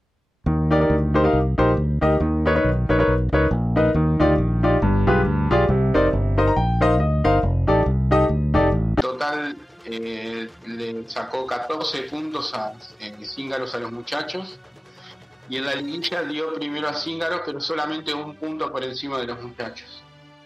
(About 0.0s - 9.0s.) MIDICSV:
0, 0, Header, 1, 3, 480
1, 0, Start_track
1, 0, Key_signature, -3, "major"
1, 0, Tempo, 435098
1, 509, Time_signature, 4, 2, 24, 8
1, 9937, End_track
2, 0, Start_track
2, 0, Title_t, "Grand piano"
2, 0, Program_c, 0, 0
2, 512, Note_on_c, 0, 51, 63
2, 779, Note_on_c, 0, 63, 74
2, 785, Note_on_c, 0, 67, 69
2, 787, Note_on_c, 0, 70, 64
2, 793, Note_on_c, 0, 74, 90
2, 848, Note_off_c, 0, 63, 0
2, 851, Note_off_c, 0, 67, 0
2, 852, Note_off_c, 0, 70, 0
2, 855, Note_off_c, 0, 74, 0
2, 882, Note_on_c, 0, 63, 64
2, 887, Note_on_c, 0, 67, 59
2, 888, Note_on_c, 0, 70, 60
2, 895, Note_on_c, 0, 74, 73
2, 1026, Note_off_c, 0, 63, 0
2, 1029, Note_off_c, 0, 67, 0
2, 1029, Note_off_c, 0, 70, 0
2, 1033, Note_off_c, 0, 74, 0
2, 1225, Note_off_c, 0, 51, 0
2, 1261, Note_on_c, 0, 63, 75
2, 1266, Note_on_c, 0, 67, 68
2, 1269, Note_on_c, 0, 70, 65
2, 1275, Note_on_c, 0, 72, 85
2, 1329, Note_off_c, 0, 63, 0
2, 1332, Note_off_c, 0, 67, 0
2, 1334, Note_off_c, 0, 70, 0
2, 1337, Note_off_c, 0, 72, 0
2, 1364, Note_on_c, 0, 63, 75
2, 1368, Note_on_c, 0, 67, 60
2, 1371, Note_on_c, 0, 70, 70
2, 1376, Note_on_c, 0, 77, 76
2, 1508, Note_off_c, 0, 63, 0
2, 1510, Note_off_c, 0, 67, 0
2, 1511, Note_off_c, 0, 70, 0
2, 1514, Note_off_c, 0, 77, 0
2, 1741, Note_on_c, 0, 63, 76
2, 1747, Note_on_c, 0, 67, 66
2, 1750, Note_on_c, 0, 70, 69
2, 1753, Note_on_c, 0, 72, 90
2, 1876, Note_off_c, 0, 63, 0
2, 1879, Note_off_c, 0, 67, 0
2, 1880, Note_off_c, 0, 70, 0
2, 1882, Note_off_c, 0, 72, 0
2, 2221, Note_on_c, 0, 63, 73
2, 2226, Note_on_c, 0, 67, 72
2, 2230, Note_on_c, 0, 70, 67
2, 2234, Note_on_c, 0, 75, 85
2, 2356, Note_off_c, 0, 63, 0
2, 2359, Note_off_c, 0, 67, 0
2, 2361, Note_off_c, 0, 70, 0
2, 2363, Note_off_c, 0, 75, 0
2, 2433, Note_on_c, 0, 51, 66
2, 2709, Note_on_c, 0, 63, 76
2, 2713, Note_on_c, 0, 70, 66
2, 2716, Note_on_c, 0, 71, 68
2, 2722, Note_on_c, 0, 73, 88
2, 2776, Note_off_c, 0, 63, 0
2, 2777, Note_off_c, 0, 70, 0
2, 2779, Note_off_c, 0, 71, 0
2, 2782, Note_off_c, 0, 73, 0
2, 2812, Note_on_c, 0, 63, 66
2, 2816, Note_on_c, 0, 70, 55
2, 2820, Note_on_c, 0, 71, 63
2, 2823, Note_on_c, 0, 73, 77
2, 2954, Note_off_c, 0, 63, 0
2, 2955, Note_off_c, 0, 70, 0
2, 2957, Note_off_c, 0, 71, 0
2, 2959, Note_off_c, 0, 73, 0
2, 3148, Note_off_c, 0, 51, 0
2, 3189, Note_on_c, 0, 63, 70
2, 3192, Note_on_c, 0, 70, 68
2, 3196, Note_on_c, 0, 71, 69
2, 3201, Note_on_c, 0, 73, 83
2, 3256, Note_off_c, 0, 63, 0
2, 3258, Note_off_c, 0, 70, 0
2, 3259, Note_off_c, 0, 71, 0
2, 3262, Note_off_c, 0, 73, 0
2, 3292, Note_on_c, 0, 63, 70
2, 3296, Note_on_c, 0, 70, 67
2, 3301, Note_on_c, 0, 71, 68
2, 3308, Note_on_c, 0, 73, 80
2, 3434, Note_off_c, 0, 63, 0
2, 3436, Note_off_c, 0, 70, 0
2, 3438, Note_off_c, 0, 71, 0
2, 3442, Note_off_c, 0, 73, 0
2, 3671, Note_on_c, 0, 63, 75
2, 3674, Note_on_c, 0, 70, 66
2, 3680, Note_on_c, 0, 71, 68
2, 3686, Note_on_c, 0, 73, 88
2, 3802, Note_off_c, 0, 63, 0
2, 3804, Note_off_c, 0, 70, 0
2, 3807, Note_off_c, 0, 71, 0
2, 3810, Note_off_c, 0, 73, 0
2, 4147, Note_on_c, 0, 63, 81
2, 4154, Note_on_c, 0, 70, 66
2, 4156, Note_on_c, 0, 71, 64
2, 4159, Note_on_c, 0, 75, 81
2, 4281, Note_off_c, 0, 63, 0
2, 4284, Note_off_c, 0, 70, 0
2, 4285, Note_off_c, 0, 71, 0
2, 4286, Note_off_c, 0, 75, 0
2, 4362, Note_on_c, 0, 51, 73
2, 4630, Note_on_c, 0, 63, 79
2, 4635, Note_on_c, 0, 65, 70
2, 4637, Note_on_c, 0, 67, 70
2, 4641, Note_on_c, 0, 74, 89
2, 4762, Note_off_c, 0, 63, 0
2, 4765, Note_off_c, 0, 65, 0
2, 4766, Note_off_c, 0, 67, 0
2, 4768, Note_off_c, 0, 74, 0
2, 5073, Note_off_c, 0, 51, 0
2, 5109, Note_on_c, 0, 63, 71
2, 5113, Note_on_c, 0, 65, 69
2, 5119, Note_on_c, 0, 67, 68
2, 5120, Note_on_c, 0, 74, 81
2, 5242, Note_off_c, 0, 63, 0
2, 5244, Note_off_c, 0, 65, 0
2, 5247, Note_off_c, 0, 67, 0
2, 5247, Note_off_c, 0, 74, 0
2, 5322, Note_on_c, 0, 43, 74
2, 5593, Note_on_c, 0, 65, 80
2, 5596, Note_on_c, 0, 67, 78
2, 5600, Note_on_c, 0, 68, 70
2, 5607, Note_on_c, 0, 71, 79
2, 5724, Note_off_c, 0, 65, 0
2, 5725, Note_off_c, 0, 67, 0
2, 5727, Note_off_c, 0, 68, 0
2, 5730, Note_off_c, 0, 71, 0
2, 6032, Note_off_c, 0, 43, 0
2, 6076, Note_on_c, 0, 65, 88
2, 6079, Note_on_c, 0, 67, 73
2, 6082, Note_on_c, 0, 68, 74
2, 6089, Note_on_c, 0, 74, 92
2, 6205, Note_off_c, 0, 65, 0
2, 6207, Note_off_c, 0, 67, 0
2, 6208, Note_off_c, 0, 68, 0
2, 6211, Note_off_c, 0, 74, 0
2, 6285, Note_on_c, 0, 48, 65
2, 6556, Note_on_c, 0, 63, 82
2, 6559, Note_on_c, 0, 70, 71
2, 6564, Note_on_c, 0, 72, 69
2, 6568, Note_on_c, 0, 74, 88
2, 6685, Note_off_c, 0, 63, 0
2, 6686, Note_off_c, 0, 70, 0
2, 6689, Note_off_c, 0, 72, 0
2, 6690, Note_off_c, 0, 74, 0
2, 6992, Note_off_c, 0, 48, 0
2, 7033, Note_on_c, 0, 63, 69
2, 7037, Note_on_c, 0, 70, 68
2, 7038, Note_on_c, 0, 84, 60
2, 7041, Note_on_c, 0, 72, 75
2, 7044, Note_on_c, 0, 75, 88
2, 7130, Note_off_c, 0, 84, 0
2, 7143, Note_on_c, 0, 82, 73
2, 7163, Note_off_c, 0, 63, 0
2, 7165, Note_off_c, 0, 70, 0
2, 7166, Note_off_c, 0, 72, 0
2, 7168, Note_off_c, 0, 75, 0
2, 7233, Note_off_c, 0, 82, 0
2, 7242, Note_on_c, 0, 79, 70
2, 7496, Note_off_c, 0, 79, 0
2, 7509, Note_on_c, 0, 63, 75
2, 7512, Note_on_c, 0, 70, 70
2, 7517, Note_on_c, 0, 72, 72
2, 7518, Note_on_c, 0, 77, 70
2, 7525, Note_on_c, 0, 75, 97
2, 7640, Note_off_c, 0, 63, 0
2, 7642, Note_off_c, 0, 70, 0
2, 7644, Note_off_c, 0, 72, 0
2, 7648, Note_off_c, 0, 75, 0
2, 7704, Note_off_c, 0, 77, 0
2, 7721, Note_on_c, 0, 75, 62
2, 7974, Note_off_c, 0, 75, 0
2, 7990, Note_on_c, 0, 63, 84
2, 7993, Note_on_c, 0, 70, 79
2, 7994, Note_on_c, 0, 77, 97
2, 7998, Note_on_c, 0, 72, 68
2, 8120, Note_off_c, 0, 63, 0
2, 8122, Note_off_c, 0, 70, 0
2, 8124, Note_off_c, 0, 72, 0
2, 8125, Note_off_c, 0, 77, 0
2, 8465, Note_on_c, 0, 63, 75
2, 8470, Note_on_c, 0, 67, 71
2, 8476, Note_on_c, 0, 69, 80
2, 8478, Note_on_c, 0, 74, 82
2, 8597, Note_off_c, 0, 63, 0
2, 8600, Note_off_c, 0, 67, 0
2, 8603, Note_off_c, 0, 69, 0
2, 8604, Note_off_c, 0, 74, 0
2, 8946, Note_on_c, 0, 63, 73
2, 8952, Note_on_c, 0, 67, 70
2, 8955, Note_on_c, 0, 69, 71
2, 8958, Note_on_c, 0, 75, 94
2, 9077, Note_off_c, 0, 63, 0
2, 9080, Note_off_c, 0, 67, 0
2, 9081, Note_off_c, 0, 69, 0
2, 9083, Note_off_c, 0, 75, 0
2, 9420, Note_on_c, 0, 63, 85
2, 9426, Note_on_c, 0, 67, 78
2, 9428, Note_on_c, 0, 69, 79
2, 9433, Note_on_c, 0, 74, 90
2, 9553, Note_off_c, 0, 63, 0
2, 9556, Note_off_c, 0, 67, 0
2, 9557, Note_off_c, 0, 69, 0
2, 9560, Note_off_c, 0, 74, 0
2, 9900, Note_on_c, 0, 63, 85
2, 9901, Note_on_c, 0, 67, 78
2, 9937, Note_off_c, 0, 63, 0
2, 9937, Note_off_c, 0, 67, 0
2, 9937, End_track
3, 0, Start_track
3, 0, Title_t, "Fingered electric bass"
3, 0, Program_c, 1, 33
3, 509, Note_on_c, 1, 39, 93
3, 918, Note_off_c, 1, 39, 0
3, 989, Note_on_c, 1, 38, 92
3, 1399, Note_off_c, 1, 38, 0
3, 1468, Note_on_c, 1, 36, 83
3, 1705, Note_off_c, 1, 36, 0
3, 1747, Note_on_c, 1, 34, 85
3, 1921, Note_off_c, 1, 34, 0
3, 1951, Note_on_c, 1, 38, 93
3, 2188, Note_off_c, 1, 38, 0
3, 2228, Note_on_c, 1, 38, 73
3, 2402, Note_off_c, 1, 38, 0
3, 2432, Note_on_c, 1, 39, 89
3, 2842, Note_off_c, 1, 39, 0
3, 2915, Note_on_c, 1, 35, 84
3, 3151, Note_off_c, 1, 35, 0
3, 3193, Note_on_c, 1, 34, 76
3, 3366, Note_off_c, 1, 34, 0
3, 3392, Note_on_c, 1, 35, 83
3, 3629, Note_off_c, 1, 35, 0
3, 3666, Note_on_c, 1, 37, 76
3, 3842, Note_off_c, 1, 37, 0
3, 3871, Note_on_c, 1, 34, 95
3, 4282, Note_off_c, 1, 34, 0
3, 4352, Note_on_c, 1, 39, 100
3, 4589, Note_off_c, 1, 39, 0
3, 4633, Note_on_c, 1, 38, 81
3, 4806, Note_off_c, 1, 38, 0
3, 4835, Note_on_c, 1, 34, 89
3, 5244, Note_off_c, 1, 34, 0
3, 5317, Note_on_c, 1, 31, 100
3, 5552, Note_off_c, 1, 31, 0
3, 5597, Note_on_c, 1, 35, 98
3, 5768, Note_off_c, 1, 35, 0
3, 5800, Note_on_c, 1, 38, 84
3, 6034, Note_off_c, 1, 38, 0
3, 6075, Note_on_c, 1, 35, 81
3, 6247, Note_off_c, 1, 35, 0
3, 6274, Note_on_c, 1, 36, 91
3, 6510, Note_off_c, 1, 36, 0
3, 6556, Note_on_c, 1, 29, 85
3, 6727, Note_off_c, 1, 29, 0
3, 6763, Note_on_c, 1, 31, 91
3, 7167, Note_off_c, 1, 31, 0
3, 7243, Note_on_c, 1, 34, 78
3, 7718, Note_off_c, 1, 34, 0
3, 7718, Note_on_c, 1, 38, 83
3, 7951, Note_off_c, 1, 38, 0
3, 7993, Note_on_c, 1, 31, 77
3, 8164, Note_off_c, 1, 31, 0
3, 8196, Note_on_c, 1, 29, 93
3, 8430, Note_off_c, 1, 29, 0
3, 8471, Note_on_c, 1, 33, 82
3, 8643, Note_off_c, 1, 33, 0
3, 8671, Note_on_c, 1, 36, 90
3, 9078, Note_off_c, 1, 36, 0
3, 9149, Note_on_c, 1, 38, 81
3, 9423, Note_on_c, 1, 29, 81
3, 9439, Note_off_c, 1, 38, 0
3, 9597, Note_off_c, 1, 29, 0
3, 9623, Note_on_c, 1, 33, 93
3, 9861, Note_off_c, 1, 33, 0
3, 9899, Note_on_c, 1, 33, 78
3, 9937, Note_off_c, 1, 33, 0
3, 9937, End_track
0, 0, End_of_file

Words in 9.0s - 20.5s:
total eh, le sacó 14 puntos a eh, Cíngaros a los muchachos. Y en la liguilla dio primero a Cíngaros, pero solamente un punto por encima de los muchachos.